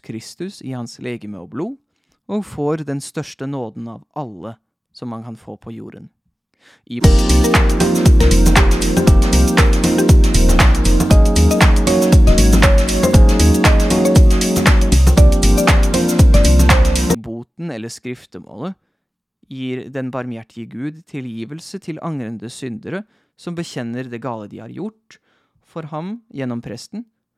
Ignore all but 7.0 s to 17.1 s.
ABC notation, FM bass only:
X:1
M:4/4
L:1/16
Q:"Swing 16ths" 1/4=118
K:Fm
V:1 name="FM bass" clef=bass
F,,, z C,, z6 C,, F,,,4- F,,, z | F,,, z C,, z6 z E,,,2 B,,, z F,,, z | A,,, z E,, z6 E,,, A,,,4- A,,, z | A,,, z E,, z8 z3 C,, z |
C,, z G,,, z6 G,,, C,,4- C,, z |]